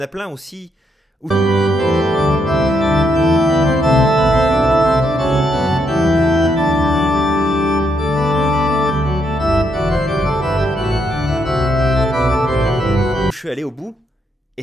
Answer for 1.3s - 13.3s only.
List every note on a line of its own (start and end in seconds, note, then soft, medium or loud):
1.30 1.70 G2 medium
1.30 1.70 G3 medium
1.30 1.70 B3 medium
1.30 2.28 G4 medium
1.45 1.66 B4 medium
1.79 2.00 E2 medium
1.79 2.00 E3 medium
1.79 2.37 A3 medium
1.79 2.00 C5 medium
2.13 2.34 D2 medium
2.13 2.34 D3 medium
2.13 2.34 D5 medium
2.46 2.68 C2 medium
2.46 2.68 C3 medium
2.46 3.05 G3 medium
2.46 3.63 E4 medium
2.46 2.68 E5 medium
2.80 3.01 D2 medium
2.80 3.02 D3 medium
2.80 3.02 A5 medium
3.14 3.35 E2 medium
3.14 3.35 E3 medium
3.14 3.36 A3 medium
3.14 3.73 G5 medium
3.48 3.69 D2 medium
3.48 3.69 D3 medium
3.48 3.63 B3 medium
3.65 3.80 C4 medium
3.82 4.03 C2 loud
3.82 4.04 C3 loud
3.82 4.04 A3 medium
3.82 4.99 A4 loud
3.82 4.99 E5 medium
4.16 4.37 A1 medium
4.16 4.37 A2 loud
4.16 4.31 B3 medium
4.33 4.48 C4 medium
4.50 4.71 B1 medium
4.50 4.71 B2 medium
4.50 4.65 D4 medium
4.67 4.82 E4 medium
4.84 5.05 C2 medium
4.84 5.05 C3 medium
4.84 4.99 C4 medium
5.02 5.16 D4 medium
5.18 5.40 C#2 medium
5.18 5.40 C#3 medium
5.18 5.39 C#4 medium
5.18 5.77 F#4 medium
5.18 5.77 A5 medium
5.52 5.73 F#2 medium
5.52 5.73 F#3 medium
5.52 5.67 B3 medium
5.70 5.84 A3 medium
5.87 6.46 E2 medium
5.87 6.46 E3 medium
5.87 6.08 G3 medium
5.87 6.46 E4 medium
5.87 6.46 G5 medium
6.21 6.36 A3 medium
6.40 6.54 B3 medium
6.56 7.78 D2 medium
6.56 7.78 D3 medium
6.56 6.71 A3 medium
6.56 7.78 D4 medium
6.56 7.78 A5 medium
6.75 6.89 G3 medium
6.92 7.06 F#3 medium
7.09 7.85 G3 medium
7.98 8.89 D2 medium
7.98 8.89 D3 medium
7.98 8.13 A3 medium
7.98 8.89 A4 medium
7.98 8.89 D5 medium
8.16 8.31 B3 medium
8.33 8.48 C4 medium
8.52 8.66 B3 medium
8.68 8.84 A3 medium
8.86 9.02 G3 medium
9.05 9.20 F#3 medium
9.23 9.37 A3 medium
9.39 9.61 G1 loud
9.39 9.61 G2 loud
9.39 9.61 E4 medium
9.39 9.61 E5 medium
9.73 9.95 E1 medium
9.73 9.95 E2 medium
9.73 9.95 F#4 medium
9.73 9.88 D5 medium
9.91 10.06 C5 medium
10.07 10.29 F#1 loud
10.07 10.29 F#2 medium
10.07 10.22 G4 medium
10.07 10.29 D5 medium
10.25 10.40 A4 medium
10.42 10.63 G1 loud
10.42 10.63 G2 medium
10.42 10.57 B4 medium
10.42 10.63 E5 medium
10.58 10.74 G4 medium
10.76 10.97 A1 medium
10.76 10.97 A2 medium
10.76 10.97 F#4 medium
10.76 10.82 F#5 medium
10.83 10.90 E5 medium
10.90 11.37 F#5 medium
11.10 11.32 D2 medium
11.10 11.32 D3 medium
11.10 11.25 D4 medium
11.27 11.42 E4 medium
11.45 12.03 C2 medium
11.45 12.03 C3 medium
11.45 11.66 F#4 medium
11.45 12.03 E5 medium
11.78 11.93 G4 medium
11.95 12.10 A4 medium
12.13 12.34 B1 loud
12.13 12.34 B2 loud
12.13 12.28 B4 medium
12.13 12.34 D5 medium
12.30 12.45 A4 medium
12.47 12.68 A1 loud
12.47 12.68 A2 medium
12.47 12.62 G4 medium
12.47 12.68 C5 medium
12.64 12.79 F#4 medium
12.79 13.01 G1 loud
12.79 13.01 G2 loud
12.79 12.94 E4 medium
12.79 13.30 B4 medium
12.97 13.12 F#4 medium
13.14 13.30 F#1 medium
13.14 13.30 F#2 medium
13.14 13.29 G4 medium